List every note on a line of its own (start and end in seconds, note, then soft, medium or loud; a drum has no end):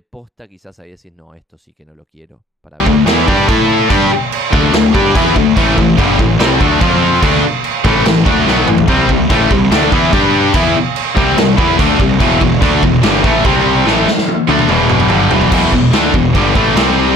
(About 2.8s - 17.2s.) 2.86 3.06 D2 medium
2.86 3.03 D3 medium
2.86 3.03 A3 medium
2.86 kick loud
3.06 3.26 E2 loud
3.06 3.27 E3 medium
3.06 3.27 B3 loud
3.06 3.27 E4 loud
3.06 snare loud
3.06 crash medium
3.28 3.47 G2 loud
3.28 3.47 G3 medium
3.28 3.48 D4 medium
3.28 3.48 G4 loud
3.28 kick loud
3.48 3.87 A2 loud
3.48 3.89 A3 medium
3.48 3.89 E4 medium
3.48 3.90 A4 loud
3.48 kick loud
3.48 crash medium
3.90 4.10 G2 medium
3.90 4.10 G3 loud
3.90 4.10 D4 loud
3.90 4.10 G4 loud
3.90 kick loud
3.90 crash medium
4.32 crash medium
4.53 4.72 D2 medium
4.53 4.73 D3 loud
4.53 4.73 A3 loud
4.53 4.73 D4 loud
4.53 kick loud
4.73 4.92 D2 medium
4.73 4.90 D3 medium
4.73 4.90 A3 medium
4.73 snare loud
4.73 crash medium
4.94 5.14 G2 loud
4.94 5.14 G3 medium
4.94 5.15 D4 medium
4.94 5.15 G4 loud
4.94 kick loud
5.15 5.34 E2 loud
5.15 5.35 E3 loud
5.15 5.35 B3 medium
5.15 5.36 E4 medium
5.15 kick loud
5.15 crash medium
5.36 5.55 D2 medium
5.36 5.53 D3 medium
5.36 5.53 A3 medium
5.36 kick medium
5.57 5.76 A1 medium
5.57 5.77 A2 medium
5.57 5.77 E3 loud
5.57 5.78 A3 loud
5.57 kick loud
5.57 crash medium
5.78 5.97 A1 medium
5.78 5.94 A2 medium
5.78 5.94 E3 medium
5.78 kick medium
5.98 6.17 G1 loud
5.98 6.18 G2 medium
5.98 6.18 D3 medium
5.98 6.19 G3 loud
5.98 kick loud
5.98 crash medium
6.19 6.38 A1 medium
6.19 6.36 A2 medium
6.19 6.36 E3 medium
6.19 kick loud
6.39 6.59 C2 loud
6.39 6.59 C3 loud
6.39 6.60 G3 loud
6.39 6.60 C4 loud
6.39 snare loud
6.39 crash medium
6.59 6.80 D2 loud
6.59 6.80 D3 loud
6.59 6.80 A3 medium
6.59 6.81 D4 loud
6.59 kick loud
6.81 7.20 F2 loud
6.81 7.22 F3 medium
6.81 7.22 C4 medium
6.81 7.23 F4 loud
6.81 kick loud
6.81 crash medium
7.22 7.42 D2 loud
7.22 7.42 D3 medium
7.22 7.43 A3 loud
7.22 7.43 D4 loud
7.22 kick loud
7.22 crash medium
7.64 crash medium
7.85 8.04 A1 loud
7.85 8.04 A2 medium
7.85 8.05 E3 loud
7.85 8.05 A3 loud
7.85 kick loud
8.06 8.25 A1 medium
8.06 8.22 A2 medium
8.06 8.22 E3 medium
8.06 snare loud
8.06 crash medium
8.25 8.45 D2 loud
8.25 8.46 D3 medium
8.25 8.46 A3 loud
8.25 8.47 D4 medium
8.25 kick loud
8.45 8.66 B1 loud
8.45 8.67 B2 medium
8.45 8.68 F#3 medium
8.45 8.68 B3 loud
8.45 snare medium
8.67 8.87 A1 medium
8.67 8.84 A2 medium
8.67 8.85 E3 medium
8.67 mid tom loud
8.78 floor tom loud
8.88 9.08 C2 medium
8.88 9.07 C3 medium
8.88 9.08 G3 loud
8.88 9.09 C4 loud
8.88 kick loud
8.88 crash medium
9.09 9.29 C2 medium
9.09 9.26 C3 medium
9.09 9.26 G3 medium
9.09 kick medium
9.29 9.49 A1 medium
9.29 9.50 A2 medium
9.29 9.50 E3 medium
9.29 9.51 A3 medium
9.29 kick loud
9.29 crash medium
9.51 9.70 C2 medium
9.51 9.67 C3 medium
9.51 9.68 G3 medium
9.51 kick loud
9.71 9.91 D2 loud
9.71 9.92 D3 medium
9.71 9.92 A3 loud
9.71 9.92 D4 loud
9.71 snare loud
9.71 crash medium
9.92 10.12 E2 loud
9.92 10.13 E3 medium
9.92 10.12 B3 medium
9.92 10.13 E4 loud
9.92 kick loud
10.12 10.52 G2 loud
10.12 10.54 G3 medium
10.12 10.54 D4 medium
10.12 10.54 G4 loud
10.12 kick loud
10.12 crash medium
10.54 10.74 E2 loud
10.54 10.74 E3 loud
10.54 10.75 B3 loud
10.54 10.75 E4 loud
10.54 kick loud
10.54 crash medium
10.96 crash medium
11.16 11.36 C2 medium
11.16 11.36 C3 medium
11.16 11.36 G3 loud
11.16 11.37 C4 loud
11.16 kick loud
11.37 11.57 C2 medium
11.37 11.54 C3 medium
11.37 11.54 G3 medium
11.37 snare loud
11.37 crash medium
11.57 11.77 E2 loud
11.57 11.78 E3 loud
11.57 11.78 B3 loud
11.57 11.79 E4 loud
11.57 kick loud
11.78 11.98 D2 loud
11.78 11.99 D3 medium
11.78 11.99 A3 medium
11.78 11.99 D4 loud
11.78 kick loud
11.78 crash medium
12.00 12.19 C2 medium
12.00 12.16 C3 medium
12.00 12.16 G3 medium
12.00 kick loud
12.20 12.40 E1 loud
12.20 12.40 E2 loud
12.20 12.40 B2 loud
12.20 12.41 E3 loud
12.20 kick loud
12.20 crash medium
12.41 12.60 E1 medium
12.41 12.58 E2 medium
12.41 12.58 B2 medium
12.41 kick medium
12.61 12.81 D2 loud
12.61 12.82 D3 medium
12.61 12.82 A3 medium
12.61 12.82 D4 medium
12.61 kick loud
12.61 crash medium
12.83 13.02 E1 medium
12.83 12.99 E2 medium
12.83 13.00 B2 medium
12.83 kick loud
13.03 13.23 G1 loud
13.03 13.24 G2 medium
13.03 13.23 D3 loud
13.03 13.24 G3 loud
13.03 snare loud
13.03 crash medium
13.24 13.43 A1 loud
13.24 13.44 A2 loud
13.24 13.44 E3 loud
13.24 13.45 A3 loud
13.24 kick loud
13.45 13.83 C2 loud
13.45 13.86 C3 medium
13.45 13.86 G3 loud
13.45 13.86 C4 loud
13.45 kick loud
13.45 crash medium
13.86 14.05 A1 loud
13.86 14.06 A2 medium
13.86 14.07 E3 loud
13.86 14.07 A3 loud
13.86 snare medium
14.08 snare medium
14.18 snare medium
14.28 high tom medium
14.48 14.68 D2 medium
14.48 14.69 D3 medium
14.48 14.69 A3 loud
14.48 14.69 D4 loud
14.48 high tom medium
14.59 mid tom medium
14.69 15.07 E1 loud
14.69 15.10 E2 medium
14.69 15.11 B2 loud
14.69 15.11 E3 medium
14.69 mid tom medium
14.89 mid tom loud
15.00 mid tom loud
15.10 15.29 G1 loud
15.10 15.31 G2 medium
15.10 15.31 D3 loud
15.10 15.32 G3 medium
15.10 mid tom loud
15.30 15.50 E1 medium
15.30 15.52 E2 medium
15.30 15.52 B2 loud
15.30 floor tom loud
15.34 15.52 E3 loud
15.41 floor tom loud
15.52 15.71 E1 medium
15.52 15.72 E2 loud
15.52 15.73 B2 loud
15.52 15.73 E3 loud
15.52 kick loud
15.52 crash loud
15.52 crash medium
15.72 15.91 E1 medium
15.72 15.89 E2 medium
15.72 15.90 B2 medium
15.72 kick medium
15.92 16.11 D2 medium
15.92 16.13 D3 medium
15.92 16.14 A3 medium
15.92 16.14 D4 loud
15.92 snare loud
15.92 crash medium
16.14 16.33 E1 medium
16.14 16.31 E2 medium
16.14 16.31 B2 medium
16.14 kick medium
16.35 16.54 G1 medium
16.35 16.55 G2 medium
16.35 16.55 D3 loud
16.35 16.56 G3 medium
16.35 kick loud
16.35 crash medium
16.55 16.75 A1 loud
16.55 16.75 A2 medium
16.55 16.76 E3 medium
16.55 16.76 A3 loud
16.55 kick loud
16.75 17.14 C2 loud
16.75 17.15 C3 medium
16.75 17.15 G3 loud
16.75 17.15 C4 loud
16.75 snare loud
16.75 crash medium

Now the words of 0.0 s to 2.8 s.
posta quizás ahí decís, no, esto sí que no lo quiero para